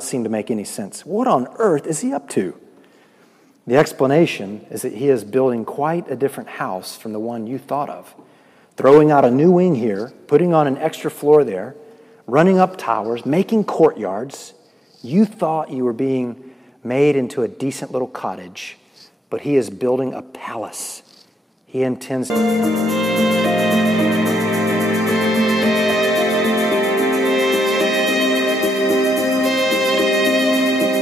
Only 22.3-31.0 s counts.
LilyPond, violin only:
\new Staff \with { instrumentName = "Violin" } { \time 4/4 \key f \mixolydian \tempo 4 = 110 r4 c''4 ees''4. r8 | r4 c''4 ees''4. r8 | r4 c''4 ees''4. r8 | r4 c''4 ees''4. r8 | }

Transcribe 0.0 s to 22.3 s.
seem to make any sense. What on earth is he up to? The explanation is that he is building quite a different house from the one you thought of. Throwing out a new wing here, putting on an extra floor there, running up towers, making courtyards. You thought you were being made into a decent little cottage, but he is building a palace. He intends